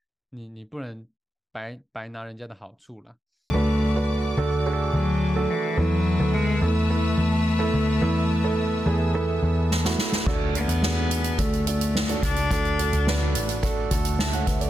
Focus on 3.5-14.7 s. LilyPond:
<<
  \new Staff \with { instrumentName = "String section" } { \time 4/4 \key d \lydian \tempo 4 = 107 <fis' d'' d'''>1 | <b' e'' a'' e'''>1~ | <b' e'' a'' e'''>1 | r1 |
r1 | }
  \new Staff \with { instrumentName = "Grand piano" } { \time 4/4 \key d \lydian << { d4. r2 r8 | e4. r2 r8 | e4. r2 r8 | d4. r2 r8 |
d4. r4. <e'' a''>16 <cis'' fis''>16 <b' e''>16 <a' d''>16 | } \\ { <a d' fis' b'>8. <a d' fis' b'>8. <a d' fis' a'>8 <a d' fis' gis' a'>4 r16 <a d' fis' a'>8. | <a b e' a'>8. <a b e' a'>8. <a b e' a'>8 <a b e' a'>4 r16 <a b e' a'>8. | <a b e' a'>8. <a b e' a'>8. <a b e' gis'>8 <a b e' a'>4 r16 <a b e' fis'>8. | <a d' fis' a'>8 <a d' fis' a'>8 <a d' fis' gis'>4 <a d' fis' a'>8 <a d' fis' a'>8. <a d' fis' a'>8. |
<a d' fis' a'>8 <a d' fis' a'>8 <a d' fis' b'>4 <a d' fis' a'>8 <a d' fis' a'>8. r8. | } >> }
  \new Staff \with { instrumentName = "Cello" } { \time 4/4 \key d \lydian a4 r4. fis4 e8 | fis4 gis8 a2~ a8~ | a2. r4 | r8 b4. a8 a4 d'8~ |
d'4. r2 r8 | }
  \new Staff \with { instrumentName = "Picked electric bass" } { \clef bass \time 4/4 \key d \lydian d,4. d,4 d,4 r8 | e,8. d,8. e,4 e,4 d,8 | e,4. e,4 e,4 r8 | d,8. e,4~ e,16 d,4. cis,8 |
d,8. d,8. a,,4 d,4 d,8 | }
  \new DrumStaff \with { instrumentName = "Drums" } \drummode { \time 4/4 r4 r4 r4 r4 | r4 r4 r4 r4 | r4 r4 r4 sn16 sn16 sn16 sn16 | <cymc bd>8 hh16 hh16 sn8 hh16 hh16 <hh bd>16 hh16 hh16 hh16 sn16 hh16 <hh bd sn>16 hh16 |
<hh bd>16 hh16 hh16 hh16 sn8 hh16 hh16 <hh bd>8 <hh bd>16 hh16 sn16 hh16 <hh bd sn>16 hh16 | }
>>